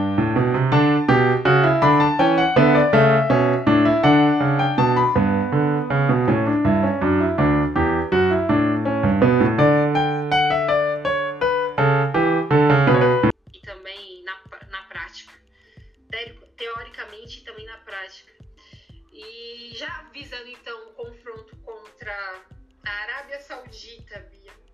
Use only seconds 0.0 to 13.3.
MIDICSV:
0, 0, Header, 1, 2, 480
1, 0, Start_track
1, 0, Tempo, 733496
1, 471, Time_signature, 6, 3, 24, 8
1, 2395, Tempo, 743494
1, 5275, Tempo, 730816
1, 8679, End_track
2, 0, Start_track
2, 0, Title_t, "Grand piano"
2, 0, Program_c, 0, 0
2, 0, Note_on_c, 0, 43, 59
2, 0, Note_on_c, 0, 62, 62
2, 0, Note_on_c, 0, 79, 75
2, 107, Note_off_c, 0, 43, 0
2, 117, Note_on_c, 0, 45, 64
2, 231, Note_off_c, 0, 45, 0
2, 235, Note_on_c, 0, 47, 68
2, 349, Note_off_c, 0, 47, 0
2, 354, Note_on_c, 0, 48, 63
2, 452, Note_off_c, 0, 79, 0
2, 453, Note_off_c, 0, 62, 0
2, 469, Note_off_c, 0, 48, 0
2, 470, Note_on_c, 0, 62, 86
2, 470, Note_on_c, 0, 81, 71
2, 471, Note_on_c, 0, 50, 69
2, 619, Note_off_c, 0, 62, 0
2, 620, Note_off_c, 0, 50, 0
2, 710, Note_on_c, 0, 47, 69
2, 710, Note_on_c, 0, 67, 86
2, 859, Note_off_c, 0, 47, 0
2, 859, Note_off_c, 0, 67, 0
2, 951, Note_on_c, 0, 49, 73
2, 951, Note_on_c, 0, 66, 85
2, 1068, Note_off_c, 0, 66, 0
2, 1070, Note_on_c, 0, 64, 82
2, 1100, Note_off_c, 0, 49, 0
2, 1170, Note_off_c, 0, 81, 0
2, 1187, Note_off_c, 0, 64, 0
2, 1190, Note_on_c, 0, 62, 84
2, 1191, Note_on_c, 0, 50, 71
2, 1191, Note_on_c, 0, 83, 73
2, 1308, Note_off_c, 0, 83, 0
2, 1309, Note_on_c, 0, 81, 72
2, 1339, Note_off_c, 0, 62, 0
2, 1340, Note_off_c, 0, 50, 0
2, 1427, Note_off_c, 0, 81, 0
2, 1434, Note_on_c, 0, 52, 68
2, 1434, Note_on_c, 0, 61, 84
2, 1435, Note_on_c, 0, 79, 72
2, 1550, Note_off_c, 0, 79, 0
2, 1555, Note_on_c, 0, 78, 74
2, 1582, Note_off_c, 0, 52, 0
2, 1583, Note_off_c, 0, 61, 0
2, 1670, Note_off_c, 0, 78, 0
2, 1677, Note_on_c, 0, 50, 73
2, 1677, Note_on_c, 0, 59, 84
2, 1677, Note_on_c, 0, 76, 69
2, 1792, Note_off_c, 0, 76, 0
2, 1798, Note_on_c, 0, 74, 71
2, 1825, Note_off_c, 0, 50, 0
2, 1825, Note_off_c, 0, 59, 0
2, 1912, Note_off_c, 0, 74, 0
2, 1917, Note_on_c, 0, 49, 75
2, 1917, Note_on_c, 0, 76, 72
2, 1918, Note_on_c, 0, 57, 87
2, 2065, Note_off_c, 0, 49, 0
2, 2066, Note_off_c, 0, 57, 0
2, 2158, Note_on_c, 0, 47, 69
2, 2158, Note_on_c, 0, 61, 85
2, 2307, Note_off_c, 0, 47, 0
2, 2307, Note_off_c, 0, 61, 0
2, 2399, Note_on_c, 0, 45, 67
2, 2399, Note_on_c, 0, 62, 84
2, 2514, Note_off_c, 0, 62, 0
2, 2520, Note_on_c, 0, 64, 82
2, 2547, Note_off_c, 0, 45, 0
2, 2618, Note_off_c, 0, 76, 0
2, 2635, Note_off_c, 0, 64, 0
2, 2637, Note_on_c, 0, 50, 66
2, 2637, Note_on_c, 0, 78, 70
2, 2638, Note_on_c, 0, 62, 78
2, 2786, Note_off_c, 0, 50, 0
2, 2875, Note_on_c, 0, 49, 64
2, 2987, Note_off_c, 0, 78, 0
2, 2997, Note_on_c, 0, 79, 69
2, 3026, Note_off_c, 0, 49, 0
2, 3115, Note_off_c, 0, 79, 0
2, 3117, Note_on_c, 0, 47, 67
2, 3118, Note_on_c, 0, 81, 69
2, 3236, Note_off_c, 0, 81, 0
2, 3237, Note_on_c, 0, 83, 67
2, 3268, Note_off_c, 0, 47, 0
2, 3340, Note_off_c, 0, 62, 0
2, 3356, Note_off_c, 0, 83, 0
2, 3360, Note_on_c, 0, 59, 57
2, 3361, Note_on_c, 0, 43, 63
2, 3511, Note_off_c, 0, 43, 0
2, 3598, Note_on_c, 0, 50, 66
2, 3749, Note_off_c, 0, 50, 0
2, 3843, Note_on_c, 0, 49, 68
2, 3959, Note_off_c, 0, 49, 0
2, 3965, Note_on_c, 0, 47, 65
2, 4060, Note_off_c, 0, 59, 0
2, 4080, Note_off_c, 0, 47, 0
2, 4084, Note_on_c, 0, 61, 55
2, 4085, Note_on_c, 0, 45, 65
2, 4199, Note_off_c, 0, 61, 0
2, 4206, Note_on_c, 0, 62, 58
2, 4232, Note_off_c, 0, 45, 0
2, 4319, Note_off_c, 0, 62, 0
2, 4323, Note_on_c, 0, 43, 61
2, 4324, Note_on_c, 0, 64, 58
2, 4438, Note_off_c, 0, 64, 0
2, 4441, Note_on_c, 0, 61, 58
2, 4470, Note_off_c, 0, 43, 0
2, 4557, Note_off_c, 0, 61, 0
2, 4561, Note_on_c, 0, 42, 69
2, 4561, Note_on_c, 0, 62, 61
2, 4676, Note_off_c, 0, 62, 0
2, 4682, Note_on_c, 0, 64, 58
2, 4709, Note_off_c, 0, 42, 0
2, 4797, Note_off_c, 0, 64, 0
2, 4797, Note_on_c, 0, 62, 70
2, 4799, Note_on_c, 0, 38, 59
2, 4946, Note_off_c, 0, 62, 0
2, 4947, Note_off_c, 0, 38, 0
2, 5039, Note_on_c, 0, 67, 69
2, 5040, Note_on_c, 0, 40, 61
2, 5186, Note_off_c, 0, 67, 0
2, 5187, Note_off_c, 0, 40, 0
2, 5274, Note_on_c, 0, 66, 73
2, 5275, Note_on_c, 0, 42, 58
2, 5392, Note_off_c, 0, 66, 0
2, 5397, Note_on_c, 0, 64, 64
2, 5424, Note_off_c, 0, 42, 0
2, 5514, Note_off_c, 0, 64, 0
2, 5518, Note_on_c, 0, 45, 60
2, 5518, Note_on_c, 0, 62, 66
2, 5667, Note_off_c, 0, 62, 0
2, 5756, Note_on_c, 0, 61, 68
2, 5868, Note_off_c, 0, 45, 0
2, 5875, Note_on_c, 0, 43, 67
2, 5906, Note_off_c, 0, 61, 0
2, 5993, Note_off_c, 0, 43, 0
2, 5995, Note_on_c, 0, 47, 65
2, 5995, Note_on_c, 0, 59, 72
2, 6113, Note_off_c, 0, 47, 0
2, 6118, Note_on_c, 0, 45, 64
2, 6145, Note_off_c, 0, 59, 0
2, 6234, Note_off_c, 0, 45, 0
2, 6236, Note_on_c, 0, 50, 70
2, 6238, Note_on_c, 0, 74, 75
2, 6386, Note_off_c, 0, 74, 0
2, 6477, Note_on_c, 0, 79, 78
2, 6626, Note_off_c, 0, 79, 0
2, 6716, Note_on_c, 0, 78, 79
2, 6833, Note_off_c, 0, 78, 0
2, 6840, Note_on_c, 0, 76, 75
2, 6955, Note_off_c, 0, 76, 0
2, 6959, Note_on_c, 0, 74, 75
2, 7106, Note_off_c, 0, 74, 0
2, 7198, Note_on_c, 0, 73, 77
2, 7345, Note_off_c, 0, 73, 0
2, 7437, Note_on_c, 0, 71, 75
2, 7584, Note_off_c, 0, 71, 0
2, 7645, Note_off_c, 0, 50, 0
2, 7677, Note_on_c, 0, 49, 80
2, 7678, Note_on_c, 0, 69, 69
2, 7825, Note_off_c, 0, 49, 0
2, 7826, Note_off_c, 0, 69, 0
2, 7917, Note_on_c, 0, 67, 73
2, 7918, Note_on_c, 0, 52, 81
2, 8066, Note_off_c, 0, 52, 0
2, 8066, Note_off_c, 0, 67, 0
2, 8155, Note_on_c, 0, 50, 84
2, 8155, Note_on_c, 0, 69, 71
2, 8272, Note_off_c, 0, 50, 0
2, 8280, Note_on_c, 0, 49, 82
2, 8304, Note_off_c, 0, 69, 0
2, 8394, Note_off_c, 0, 49, 0
2, 8396, Note_on_c, 0, 47, 80
2, 8396, Note_on_c, 0, 71, 72
2, 8440, Note_off_c, 0, 71, 0
2, 8443, Note_on_c, 0, 73, 60
2, 8487, Note_off_c, 0, 73, 0
2, 8488, Note_on_c, 0, 71, 72
2, 8544, Note_off_c, 0, 47, 0
2, 8633, Note_on_c, 0, 45, 82
2, 8679, Note_off_c, 0, 45, 0
2, 8679, Note_off_c, 0, 71, 0
2, 8679, End_track
0, 0, End_of_file